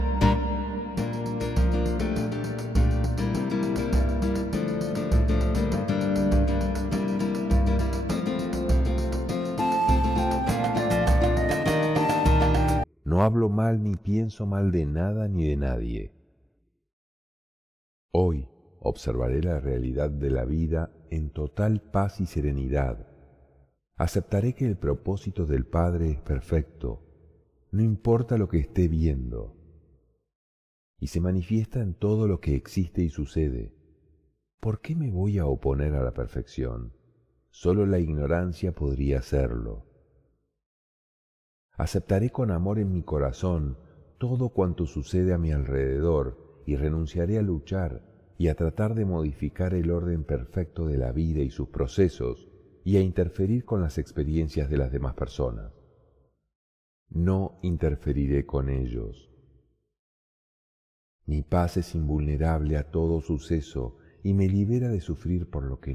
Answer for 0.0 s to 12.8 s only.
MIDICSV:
0, 0, Header, 1, 7, 480
1, 0, Start_track
1, 0, Key_signature, -2, "major"
1, 0, Tempo, 594059
1, 782, Time_signature, 4, 2, 24, 8
1, 10375, End_track
2, 0, Start_track
2, 0, Title_t, "Flute"
2, 0, Program_c, 0, 73
2, 178, Note_on_c, 0, 82, 91
2, 257, Note_off_c, 0, 82, 0
2, 7747, Note_on_c, 0, 81, 97
2, 8231, Note_on_c, 0, 79, 80
2, 8243, Note_off_c, 0, 81, 0
2, 8481, Note_on_c, 0, 77, 87
2, 8493, Note_off_c, 0, 79, 0
2, 8716, Note_on_c, 0, 74, 81
2, 8728, Note_off_c, 0, 77, 0
2, 9189, Note_on_c, 0, 75, 79
2, 9201, Note_off_c, 0, 74, 0
2, 9663, Note_off_c, 0, 75, 0
2, 9668, Note_on_c, 0, 81, 103
2, 10113, Note_off_c, 0, 81, 0
2, 10151, Note_on_c, 0, 79, 83
2, 10370, Note_off_c, 0, 79, 0
2, 10375, End_track
3, 0, Start_track
3, 0, Title_t, "Nylon-string guitar"
3, 0, Program_c, 1, 24
3, 169, Note_on_c, 1, 55, 99
3, 173, Note_on_c, 1, 58, 92
3, 173, Note_on_c, 1, 62, 93
3, 252, Note_off_c, 1, 62, 0
3, 253, Note_off_c, 1, 55, 0
3, 253, Note_off_c, 1, 58, 0
3, 787, Note_on_c, 1, 46, 60
3, 787, Note_on_c, 1, 58, 44
3, 791, Note_on_c, 1, 62, 47
3, 795, Note_on_c, 1, 65, 53
3, 1105, Note_off_c, 1, 58, 0
3, 1107, Note_off_c, 1, 62, 0
3, 1109, Note_off_c, 1, 65, 0
3, 1132, Note_on_c, 1, 58, 50
3, 1137, Note_on_c, 1, 62, 49
3, 1139, Note_on_c, 1, 65, 53
3, 1240, Note_off_c, 1, 46, 0
3, 1268, Note_on_c, 1, 53, 66
3, 1338, Note_off_c, 1, 58, 0
3, 1340, Note_off_c, 1, 62, 0
3, 1341, Note_off_c, 1, 65, 0
3, 1398, Note_on_c, 1, 58, 46
3, 1402, Note_on_c, 1, 62, 43
3, 1406, Note_on_c, 1, 65, 51
3, 1591, Note_off_c, 1, 58, 0
3, 1593, Note_off_c, 1, 62, 0
3, 1594, Note_off_c, 1, 65, 0
3, 1612, Note_on_c, 1, 57, 55
3, 1617, Note_on_c, 1, 62, 54
3, 1619, Note_on_c, 1, 67, 56
3, 1720, Note_off_c, 1, 53, 0
3, 1742, Note_on_c, 1, 46, 52
3, 1818, Note_off_c, 1, 57, 0
3, 1819, Note_off_c, 1, 62, 0
3, 1821, Note_off_c, 1, 67, 0
3, 1870, Note_on_c, 1, 57, 43
3, 1872, Note_on_c, 1, 62, 40
3, 1874, Note_on_c, 1, 67, 50
3, 2187, Note_off_c, 1, 57, 0
3, 2187, Note_off_c, 1, 62, 0
3, 2188, Note_off_c, 1, 67, 0
3, 2197, Note_off_c, 1, 46, 0
3, 2227, Note_on_c, 1, 57, 49
3, 2231, Note_on_c, 1, 46, 54
3, 2231, Note_on_c, 1, 62, 43
3, 2237, Note_on_c, 1, 67, 49
3, 2449, Note_off_c, 1, 57, 0
3, 2450, Note_off_c, 1, 62, 0
3, 2453, Note_off_c, 1, 67, 0
3, 2569, Note_on_c, 1, 55, 50
3, 2573, Note_on_c, 1, 58, 46
3, 2577, Note_on_c, 1, 64, 54
3, 2682, Note_off_c, 1, 46, 0
3, 2708, Note_on_c, 1, 48, 60
3, 2825, Note_off_c, 1, 55, 0
3, 2827, Note_off_c, 1, 58, 0
3, 2829, Note_off_c, 1, 64, 0
3, 2835, Note_on_c, 1, 55, 55
3, 2838, Note_on_c, 1, 58, 52
3, 2839, Note_on_c, 1, 64, 60
3, 3029, Note_off_c, 1, 55, 0
3, 3030, Note_off_c, 1, 58, 0
3, 3031, Note_off_c, 1, 64, 0
3, 3049, Note_on_c, 1, 55, 51
3, 3054, Note_on_c, 1, 58, 59
3, 3055, Note_on_c, 1, 64, 56
3, 3160, Note_off_c, 1, 48, 0
3, 3182, Note_on_c, 1, 43, 67
3, 3376, Note_off_c, 1, 55, 0
3, 3378, Note_off_c, 1, 58, 0
3, 3379, Note_off_c, 1, 64, 0
3, 3410, Note_on_c, 1, 55, 51
3, 3414, Note_on_c, 1, 58, 51
3, 3420, Note_on_c, 1, 64, 52
3, 3556, Note_off_c, 1, 55, 0
3, 3559, Note_off_c, 1, 58, 0
3, 3560, Note_off_c, 1, 64, 0
3, 3637, Note_off_c, 1, 43, 0
3, 3659, Note_on_c, 1, 50, 56
3, 3664, Note_on_c, 1, 53, 43
3, 3664, Note_on_c, 1, 57, 50
3, 3668, Note_on_c, 1, 62, 45
3, 3982, Note_off_c, 1, 53, 0
3, 3984, Note_off_c, 1, 57, 0
3, 3986, Note_off_c, 1, 62, 0
3, 4007, Note_on_c, 1, 53, 46
3, 4009, Note_on_c, 1, 57, 47
3, 4015, Note_on_c, 1, 62, 50
3, 4116, Note_off_c, 1, 50, 0
3, 4141, Note_on_c, 1, 45, 56
3, 4216, Note_off_c, 1, 53, 0
3, 4216, Note_off_c, 1, 57, 0
3, 4219, Note_off_c, 1, 62, 0
3, 4273, Note_on_c, 1, 53, 49
3, 4274, Note_on_c, 1, 57, 52
3, 4278, Note_on_c, 1, 62, 52
3, 4468, Note_off_c, 1, 53, 0
3, 4468, Note_off_c, 1, 57, 0
3, 4471, Note_off_c, 1, 62, 0
3, 4482, Note_on_c, 1, 50, 57
3, 4488, Note_on_c, 1, 55, 49
3, 4493, Note_on_c, 1, 58, 48
3, 4494, Note_on_c, 1, 62, 54
3, 4597, Note_off_c, 1, 45, 0
3, 4620, Note_on_c, 1, 43, 57
3, 4693, Note_off_c, 1, 50, 0
3, 4696, Note_off_c, 1, 55, 0
3, 4698, Note_off_c, 1, 58, 0
3, 4699, Note_off_c, 1, 62, 0
3, 4753, Note_on_c, 1, 50, 51
3, 4756, Note_on_c, 1, 55, 58
3, 4760, Note_on_c, 1, 58, 53
3, 4761, Note_on_c, 1, 62, 68
3, 5076, Note_off_c, 1, 43, 0
3, 5101, Note_on_c, 1, 43, 67
3, 5189, Note_off_c, 1, 50, 0
3, 5189, Note_off_c, 1, 55, 0
3, 5192, Note_off_c, 1, 62, 0
3, 5193, Note_off_c, 1, 58, 0
3, 5230, Note_on_c, 1, 50, 47
3, 5234, Note_on_c, 1, 55, 43
3, 5238, Note_on_c, 1, 58, 50
3, 5239, Note_on_c, 1, 62, 50
3, 5548, Note_off_c, 1, 50, 0
3, 5550, Note_off_c, 1, 55, 0
3, 5551, Note_off_c, 1, 58, 0
3, 5552, Note_off_c, 1, 62, 0
3, 5557, Note_off_c, 1, 43, 0
3, 5585, Note_on_c, 1, 48, 59
3, 5587, Note_on_c, 1, 55, 46
3, 5590, Note_on_c, 1, 58, 47
3, 5594, Note_on_c, 1, 64, 47
3, 5786, Note_off_c, 1, 55, 0
3, 5788, Note_off_c, 1, 58, 0
3, 5788, Note_off_c, 1, 64, 0
3, 5811, Note_on_c, 1, 55, 43
3, 5814, Note_on_c, 1, 58, 48
3, 5818, Note_on_c, 1, 64, 55
3, 6040, Note_off_c, 1, 48, 0
3, 6058, Note_on_c, 1, 43, 56
3, 6138, Note_off_c, 1, 55, 0
3, 6139, Note_off_c, 1, 58, 0
3, 6142, Note_off_c, 1, 64, 0
3, 6193, Note_on_c, 1, 55, 49
3, 6198, Note_on_c, 1, 58, 54
3, 6198, Note_on_c, 1, 64, 56
3, 6269, Note_off_c, 1, 55, 0
3, 6271, Note_off_c, 1, 58, 0
3, 6272, Note_off_c, 1, 64, 0
3, 6299, Note_on_c, 1, 55, 49
3, 6302, Note_on_c, 1, 58, 42
3, 6307, Note_on_c, 1, 64, 49
3, 6456, Note_off_c, 1, 55, 0
3, 6456, Note_off_c, 1, 58, 0
3, 6459, Note_off_c, 1, 64, 0
3, 6516, Note_off_c, 1, 43, 0
3, 6536, Note_on_c, 1, 53, 57
3, 6541, Note_on_c, 1, 57, 52
3, 6543, Note_on_c, 1, 60, 44
3, 6547, Note_on_c, 1, 65, 53
3, 6613, Note_off_c, 1, 57, 0
3, 6615, Note_off_c, 1, 60, 0
3, 6616, Note_off_c, 1, 65, 0
3, 6673, Note_on_c, 1, 57, 53
3, 6678, Note_on_c, 1, 60, 58
3, 6681, Note_on_c, 1, 65, 58
3, 6996, Note_off_c, 1, 53, 0
3, 7028, Note_on_c, 1, 48, 67
3, 7110, Note_off_c, 1, 57, 0
3, 7111, Note_off_c, 1, 60, 0
3, 7113, Note_off_c, 1, 65, 0
3, 7153, Note_on_c, 1, 57, 41
3, 7159, Note_on_c, 1, 60, 53
3, 7160, Note_on_c, 1, 65, 47
3, 7470, Note_off_c, 1, 57, 0
3, 7471, Note_off_c, 1, 60, 0
3, 7473, Note_off_c, 1, 65, 0
3, 7482, Note_off_c, 1, 48, 0
3, 7503, Note_on_c, 1, 53, 57
3, 7507, Note_on_c, 1, 57, 42
3, 7509, Note_on_c, 1, 60, 44
3, 7509, Note_on_c, 1, 65, 50
3, 7706, Note_off_c, 1, 57, 0
3, 7706, Note_off_c, 1, 60, 0
3, 7707, Note_off_c, 1, 65, 0
3, 7739, Note_on_c, 1, 57, 48
3, 7743, Note_on_c, 1, 60, 46
3, 7745, Note_on_c, 1, 65, 53
3, 7882, Note_off_c, 1, 57, 0
3, 7884, Note_off_c, 1, 60, 0
3, 7884, Note_off_c, 1, 65, 0
3, 7959, Note_off_c, 1, 53, 0
3, 7978, Note_on_c, 1, 48, 53
3, 7984, Note_on_c, 1, 60, 50
3, 7986, Note_on_c, 1, 57, 42
3, 7987, Note_on_c, 1, 65, 46
3, 8054, Note_off_c, 1, 57, 0
3, 8056, Note_off_c, 1, 60, 0
3, 8056, Note_off_c, 1, 65, 0
3, 8107, Note_on_c, 1, 57, 51
3, 8111, Note_on_c, 1, 60, 52
3, 8115, Note_on_c, 1, 65, 60
3, 8186, Note_off_c, 1, 57, 0
3, 8188, Note_off_c, 1, 60, 0
3, 8190, Note_off_c, 1, 65, 0
3, 8203, Note_on_c, 1, 57, 51
3, 8207, Note_on_c, 1, 60, 48
3, 8210, Note_on_c, 1, 65, 51
3, 8368, Note_off_c, 1, 57, 0
3, 8370, Note_off_c, 1, 60, 0
3, 8370, Note_off_c, 1, 65, 0
3, 8437, Note_off_c, 1, 48, 0
3, 8453, Note_on_c, 1, 46, 52
3, 8457, Note_on_c, 1, 57, 54
3, 8459, Note_on_c, 1, 62, 48
3, 8463, Note_on_c, 1, 65, 53
3, 8660, Note_off_c, 1, 57, 0
3, 8663, Note_off_c, 1, 62, 0
3, 8664, Note_off_c, 1, 65, 0
3, 8683, Note_on_c, 1, 57, 59
3, 8686, Note_on_c, 1, 62, 53
3, 8692, Note_on_c, 1, 65, 56
3, 8914, Note_off_c, 1, 46, 0
3, 8918, Note_off_c, 1, 57, 0
3, 8920, Note_off_c, 1, 62, 0
3, 8921, Note_off_c, 1, 65, 0
3, 8933, Note_on_c, 1, 41, 61
3, 9055, Note_on_c, 1, 57, 48
3, 9062, Note_on_c, 1, 62, 49
3, 9062, Note_on_c, 1, 65, 58
3, 9380, Note_off_c, 1, 57, 0
3, 9383, Note_off_c, 1, 65, 0
3, 9384, Note_off_c, 1, 62, 0
3, 9394, Note_off_c, 1, 41, 0
3, 9419, Note_on_c, 1, 51, 48
3, 9422, Note_on_c, 1, 58, 43
3, 9423, Note_on_c, 1, 62, 51
3, 9424, Note_on_c, 1, 67, 55
3, 9562, Note_off_c, 1, 62, 0
3, 9563, Note_off_c, 1, 58, 0
3, 9564, Note_off_c, 1, 67, 0
3, 9655, Note_on_c, 1, 58, 55
3, 9657, Note_on_c, 1, 62, 52
3, 9661, Note_on_c, 1, 67, 53
3, 9877, Note_off_c, 1, 51, 0
3, 9884, Note_off_c, 1, 58, 0
3, 9884, Note_off_c, 1, 62, 0
3, 9885, Note_off_c, 1, 67, 0
3, 9889, Note_on_c, 1, 46, 52
3, 10018, Note_on_c, 1, 58, 59
3, 10024, Note_on_c, 1, 62, 59
3, 10025, Note_on_c, 1, 67, 61
3, 10342, Note_off_c, 1, 58, 0
3, 10344, Note_off_c, 1, 67, 0
3, 10345, Note_off_c, 1, 62, 0
3, 10351, Note_off_c, 1, 46, 0
3, 10375, End_track
4, 0, Start_track
4, 0, Title_t, "Nylon-string guitar"
4, 0, Program_c, 2, 24
4, 171, Note_on_c, 2, 46, 86
4, 266, Note_off_c, 2, 46, 0
4, 8463, Note_on_c, 2, 46, 84
4, 8769, Note_off_c, 2, 46, 0
4, 8808, Note_on_c, 2, 53, 73
4, 8916, Note_off_c, 2, 53, 0
4, 8944, Note_on_c, 2, 46, 81
4, 9249, Note_off_c, 2, 46, 0
4, 9282, Note_on_c, 2, 50, 72
4, 9393, Note_off_c, 2, 50, 0
4, 9418, Note_on_c, 2, 51, 85
4, 9726, Note_off_c, 2, 51, 0
4, 9765, Note_on_c, 2, 51, 74
4, 9875, Note_off_c, 2, 51, 0
4, 9902, Note_on_c, 2, 51, 91
4, 10310, Note_off_c, 2, 51, 0
4, 10375, End_track
5, 0, Start_track
5, 0, Title_t, "Pandeiro"
5, 786, Note_on_c, 9, 54, 72
5, 867, Note_off_c, 9, 54, 0
5, 914, Note_on_c, 9, 54, 28
5, 994, Note_off_c, 9, 54, 0
5, 1017, Note_on_c, 9, 54, 40
5, 1097, Note_off_c, 9, 54, 0
5, 1138, Note_on_c, 9, 54, 53
5, 1219, Note_off_c, 9, 54, 0
5, 1263, Note_on_c, 9, 54, 69
5, 1344, Note_off_c, 9, 54, 0
5, 1386, Note_on_c, 9, 54, 24
5, 1467, Note_off_c, 9, 54, 0
5, 1500, Note_on_c, 9, 54, 46
5, 1581, Note_off_c, 9, 54, 0
5, 1612, Note_on_c, 9, 54, 50
5, 1693, Note_off_c, 9, 54, 0
5, 1747, Note_on_c, 9, 54, 60
5, 1828, Note_off_c, 9, 54, 0
5, 1873, Note_on_c, 9, 54, 25
5, 1953, Note_off_c, 9, 54, 0
5, 1972, Note_on_c, 9, 54, 47
5, 2052, Note_off_c, 9, 54, 0
5, 2089, Note_on_c, 9, 54, 54
5, 2170, Note_off_c, 9, 54, 0
5, 2223, Note_on_c, 9, 54, 70
5, 2304, Note_off_c, 9, 54, 0
5, 2350, Note_on_c, 9, 54, 26
5, 2431, Note_off_c, 9, 54, 0
5, 2456, Note_on_c, 9, 54, 49
5, 2537, Note_off_c, 9, 54, 0
5, 2566, Note_on_c, 9, 54, 55
5, 2647, Note_off_c, 9, 54, 0
5, 2703, Note_on_c, 9, 54, 66
5, 2783, Note_off_c, 9, 54, 0
5, 2826, Note_on_c, 9, 54, 25
5, 2906, Note_off_c, 9, 54, 0
5, 2931, Note_on_c, 9, 54, 45
5, 3012, Note_off_c, 9, 54, 0
5, 3036, Note_on_c, 9, 54, 62
5, 3117, Note_off_c, 9, 54, 0
5, 3172, Note_on_c, 9, 54, 71
5, 3253, Note_off_c, 9, 54, 0
5, 3303, Note_on_c, 9, 54, 25
5, 3384, Note_off_c, 9, 54, 0
5, 3410, Note_on_c, 9, 54, 49
5, 3491, Note_off_c, 9, 54, 0
5, 3518, Note_on_c, 9, 54, 54
5, 3599, Note_off_c, 9, 54, 0
5, 3658, Note_on_c, 9, 54, 64
5, 3739, Note_off_c, 9, 54, 0
5, 3780, Note_on_c, 9, 54, 26
5, 3861, Note_off_c, 9, 54, 0
5, 3886, Note_on_c, 9, 54, 49
5, 3967, Note_off_c, 9, 54, 0
5, 4002, Note_on_c, 9, 54, 53
5, 4082, Note_off_c, 9, 54, 0
5, 4134, Note_on_c, 9, 54, 66
5, 4214, Note_off_c, 9, 54, 0
5, 4268, Note_on_c, 9, 54, 27
5, 4348, Note_off_c, 9, 54, 0
5, 4369, Note_on_c, 9, 54, 49
5, 4449, Note_off_c, 9, 54, 0
5, 4482, Note_on_c, 9, 54, 55
5, 4563, Note_off_c, 9, 54, 0
5, 4619, Note_on_c, 9, 54, 68
5, 4700, Note_off_c, 9, 54, 0
5, 4752, Note_on_c, 9, 54, 27
5, 4832, Note_off_c, 9, 54, 0
5, 4856, Note_on_c, 9, 54, 42
5, 4937, Note_off_c, 9, 54, 0
5, 4974, Note_on_c, 9, 54, 57
5, 5055, Note_off_c, 9, 54, 0
5, 5105, Note_on_c, 9, 54, 70
5, 5186, Note_off_c, 9, 54, 0
5, 5235, Note_on_c, 9, 54, 26
5, 5315, Note_off_c, 9, 54, 0
5, 5340, Note_on_c, 9, 54, 48
5, 5420, Note_off_c, 9, 54, 0
5, 5456, Note_on_c, 9, 54, 60
5, 5537, Note_off_c, 9, 54, 0
5, 5594, Note_on_c, 9, 54, 73
5, 5675, Note_off_c, 9, 54, 0
5, 5720, Note_on_c, 9, 54, 26
5, 5801, Note_off_c, 9, 54, 0
5, 5819, Note_on_c, 9, 54, 49
5, 5900, Note_off_c, 9, 54, 0
5, 5936, Note_on_c, 9, 54, 52
5, 6017, Note_off_c, 9, 54, 0
5, 6067, Note_on_c, 9, 54, 65
5, 6148, Note_off_c, 9, 54, 0
5, 6192, Note_on_c, 9, 54, 27
5, 6273, Note_off_c, 9, 54, 0
5, 6295, Note_on_c, 9, 54, 48
5, 6376, Note_off_c, 9, 54, 0
5, 6406, Note_on_c, 9, 54, 58
5, 6487, Note_off_c, 9, 54, 0
5, 6541, Note_on_c, 9, 54, 76
5, 6622, Note_off_c, 9, 54, 0
5, 6671, Note_on_c, 9, 54, 25
5, 6752, Note_off_c, 9, 54, 0
5, 6780, Note_on_c, 9, 54, 39
5, 6861, Note_off_c, 9, 54, 0
5, 6891, Note_on_c, 9, 54, 61
5, 6972, Note_off_c, 9, 54, 0
5, 7023, Note_on_c, 9, 54, 68
5, 7104, Note_off_c, 9, 54, 0
5, 7150, Note_on_c, 9, 54, 28
5, 7230, Note_off_c, 9, 54, 0
5, 7256, Note_on_c, 9, 54, 48
5, 7337, Note_off_c, 9, 54, 0
5, 7372, Note_on_c, 9, 54, 59
5, 7453, Note_off_c, 9, 54, 0
5, 7506, Note_on_c, 9, 54, 63
5, 7587, Note_off_c, 9, 54, 0
5, 7637, Note_on_c, 9, 54, 28
5, 7718, Note_off_c, 9, 54, 0
5, 7737, Note_on_c, 9, 54, 48
5, 7818, Note_off_c, 9, 54, 0
5, 7853, Note_on_c, 9, 54, 53
5, 7934, Note_off_c, 9, 54, 0
5, 7988, Note_on_c, 9, 54, 68
5, 8069, Note_off_c, 9, 54, 0
5, 8115, Note_on_c, 9, 54, 30
5, 8196, Note_off_c, 9, 54, 0
5, 8223, Note_on_c, 9, 54, 47
5, 8304, Note_off_c, 9, 54, 0
5, 8333, Note_on_c, 9, 54, 64
5, 8413, Note_off_c, 9, 54, 0
5, 8476, Note_on_c, 9, 54, 78
5, 8556, Note_off_c, 9, 54, 0
5, 8598, Note_on_c, 9, 54, 29
5, 8679, Note_off_c, 9, 54, 0
5, 8702, Note_on_c, 9, 54, 51
5, 8782, Note_off_c, 9, 54, 0
5, 8815, Note_on_c, 9, 54, 68
5, 8896, Note_off_c, 9, 54, 0
5, 8947, Note_on_c, 9, 54, 75
5, 9028, Note_off_c, 9, 54, 0
5, 9079, Note_on_c, 9, 54, 29
5, 9160, Note_off_c, 9, 54, 0
5, 9185, Note_on_c, 9, 54, 54
5, 9266, Note_off_c, 9, 54, 0
5, 9301, Note_on_c, 9, 54, 68
5, 9382, Note_off_c, 9, 54, 0
5, 9434, Note_on_c, 9, 54, 73
5, 9515, Note_off_c, 9, 54, 0
5, 9556, Note_on_c, 9, 54, 31
5, 9637, Note_off_c, 9, 54, 0
5, 9664, Note_on_c, 9, 54, 54
5, 9745, Note_off_c, 9, 54, 0
5, 9773, Note_on_c, 9, 54, 59
5, 9853, Note_off_c, 9, 54, 0
5, 9903, Note_on_c, 9, 54, 72
5, 9984, Note_off_c, 9, 54, 0
5, 10035, Note_on_c, 9, 54, 32
5, 10116, Note_off_c, 9, 54, 0
5, 10136, Note_on_c, 9, 54, 54
5, 10217, Note_off_c, 9, 54, 0
5, 10248, Note_on_c, 9, 54, 62
5, 10329, Note_off_c, 9, 54, 0
5, 10375, End_track
6, 0, Start_track
6, 0, Title_t, "Tamborim"
6, 8598, Note_on_c, 9, 60, 66
6, 8679, Note_off_c, 9, 60, 0
6, 8702, Note_on_c, 9, 60, 61
6, 8782, Note_off_c, 9, 60, 0
6, 8947, Note_on_c, 9, 60, 77
6, 9028, Note_off_c, 9, 60, 0
6, 9079, Note_on_c, 9, 60, 77
6, 9160, Note_off_c, 9, 60, 0
6, 9301, Note_on_c, 9, 60, 76
6, 9382, Note_off_c, 9, 60, 0
6, 9434, Note_on_c, 9, 60, 80
6, 9515, Note_off_c, 9, 60, 0
6, 9664, Note_on_c, 9, 60, 71
6, 9745, Note_off_c, 9, 60, 0
6, 9773, Note_on_c, 9, 60, 75
6, 9853, Note_off_c, 9, 60, 0
6, 10035, Note_on_c, 9, 60, 82
6, 10116, Note_off_c, 9, 60, 0
6, 10136, Note_on_c, 9, 60, 76
6, 10217, Note_off_c, 9, 60, 0
6, 10375, End_track
7, 0, Start_track
7, 0, Title_t, "Drums"
7, 177, Note_on_c, 9, 87, 91
7, 258, Note_off_c, 9, 87, 0
7, 786, Note_on_c, 9, 87, 47
7, 867, Note_off_c, 9, 87, 0
7, 1138, Note_on_c, 9, 87, 29
7, 1219, Note_off_c, 9, 87, 0
7, 1263, Note_on_c, 9, 87, 78
7, 1344, Note_off_c, 9, 87, 0
7, 1612, Note_on_c, 9, 87, 26
7, 1693, Note_off_c, 9, 87, 0
7, 1747, Note_on_c, 9, 87, 47
7, 1828, Note_off_c, 9, 87, 0
7, 2223, Note_on_c, 9, 87, 86
7, 2304, Note_off_c, 9, 87, 0
7, 2350, Note_on_c, 9, 87, 27
7, 2431, Note_off_c, 9, 87, 0
7, 2566, Note_on_c, 9, 87, 28
7, 2647, Note_off_c, 9, 87, 0
7, 2703, Note_on_c, 9, 87, 50
7, 2783, Note_off_c, 9, 87, 0
7, 3036, Note_on_c, 9, 87, 30
7, 3117, Note_off_c, 9, 87, 0
7, 3172, Note_on_c, 9, 87, 75
7, 3253, Note_off_c, 9, 87, 0
7, 3518, Note_on_c, 9, 87, 26
7, 3599, Note_off_c, 9, 87, 0
7, 3658, Note_on_c, 9, 87, 52
7, 3739, Note_off_c, 9, 87, 0
7, 4134, Note_on_c, 9, 87, 84
7, 4214, Note_off_c, 9, 87, 0
7, 4268, Note_on_c, 9, 87, 28
7, 4348, Note_off_c, 9, 87, 0
7, 4369, Note_on_c, 9, 87, 27
7, 4449, Note_off_c, 9, 87, 0
7, 4482, Note_on_c, 9, 87, 29
7, 4563, Note_off_c, 9, 87, 0
7, 4619, Note_on_c, 9, 87, 52
7, 4700, Note_off_c, 9, 87, 0
7, 4974, Note_on_c, 9, 87, 27
7, 5055, Note_off_c, 9, 87, 0
7, 5105, Note_on_c, 9, 87, 81
7, 5186, Note_off_c, 9, 87, 0
7, 5456, Note_on_c, 9, 87, 25
7, 5537, Note_off_c, 9, 87, 0
7, 5594, Note_on_c, 9, 87, 44
7, 5675, Note_off_c, 9, 87, 0
7, 6067, Note_on_c, 9, 87, 85
7, 6148, Note_off_c, 9, 87, 0
7, 6192, Note_on_c, 9, 87, 26
7, 6273, Note_off_c, 9, 87, 0
7, 6406, Note_on_c, 9, 87, 29
7, 6487, Note_off_c, 9, 87, 0
7, 6541, Note_on_c, 9, 87, 46
7, 6622, Note_off_c, 9, 87, 0
7, 6891, Note_on_c, 9, 87, 31
7, 6972, Note_off_c, 9, 87, 0
7, 7023, Note_on_c, 9, 87, 86
7, 7104, Note_off_c, 9, 87, 0
7, 7372, Note_on_c, 9, 87, 28
7, 7453, Note_off_c, 9, 87, 0
7, 7506, Note_on_c, 9, 87, 46
7, 7587, Note_off_c, 9, 87, 0
7, 7988, Note_on_c, 9, 87, 80
7, 8069, Note_off_c, 9, 87, 0
7, 8115, Note_on_c, 9, 87, 28
7, 8196, Note_off_c, 9, 87, 0
7, 8333, Note_on_c, 9, 87, 31
7, 8413, Note_off_c, 9, 87, 0
7, 8476, Note_on_c, 9, 82, 74
7, 8476, Note_on_c, 9, 87, 57
7, 8556, Note_off_c, 9, 82, 0
7, 8556, Note_off_c, 9, 87, 0
7, 8598, Note_on_c, 9, 82, 32
7, 8679, Note_off_c, 9, 82, 0
7, 8815, Note_on_c, 9, 82, 76
7, 8815, Note_on_c, 9, 87, 33
7, 8896, Note_off_c, 9, 82, 0
7, 8896, Note_off_c, 9, 87, 0
7, 8947, Note_on_c, 9, 82, 76
7, 8947, Note_on_c, 9, 87, 88
7, 9028, Note_off_c, 9, 82, 0
7, 9028, Note_off_c, 9, 87, 0
7, 9079, Note_on_c, 9, 82, 31
7, 9160, Note_off_c, 9, 82, 0
7, 9301, Note_on_c, 9, 82, 71
7, 9301, Note_on_c, 9, 87, 30
7, 9382, Note_off_c, 9, 82, 0
7, 9382, Note_off_c, 9, 87, 0
7, 9434, Note_on_c, 9, 82, 78
7, 9434, Note_on_c, 9, 87, 52
7, 9515, Note_off_c, 9, 82, 0
7, 9515, Note_off_c, 9, 87, 0
7, 9556, Note_on_c, 9, 82, 29
7, 9637, Note_off_c, 9, 82, 0
7, 9773, Note_on_c, 9, 82, 71
7, 9853, Note_off_c, 9, 82, 0
7, 9903, Note_on_c, 9, 82, 72
7, 9903, Note_on_c, 9, 87, 87
7, 9984, Note_off_c, 9, 82, 0
7, 9984, Note_off_c, 9, 87, 0
7, 10035, Note_on_c, 9, 82, 30
7, 10035, Note_on_c, 9, 87, 30
7, 10116, Note_off_c, 9, 82, 0
7, 10116, Note_off_c, 9, 87, 0
7, 10136, Note_on_c, 9, 87, 29
7, 10217, Note_off_c, 9, 87, 0
7, 10248, Note_on_c, 9, 82, 82
7, 10248, Note_on_c, 9, 87, 34
7, 10329, Note_off_c, 9, 82, 0
7, 10329, Note_off_c, 9, 87, 0
7, 10375, End_track
0, 0, End_of_file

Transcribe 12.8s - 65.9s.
no hablo mal ni pienso mal de nada ni de nadie. Hoy observaré la realidad de la vida en total paz y serenidad. Aceptaré que el propósito del Padre es perfecto, no importa lo que esté viendo, y se manifiesta en todo lo que existe y sucede. ¿Por qué me voy a oponer a la perfección? Solo la ignorancia podría hacerlo. Aceptaré con amor en mi corazón todo cuanto sucede a mi alrededor y renunciaré a luchar y a tratar de modificar el orden perfecto de la vida y sus procesos y a interferir con las experiencias de las demás personas. No interferiré con ellos. Mi paz es invulnerable a todo suceso y me libera de sufrir por lo que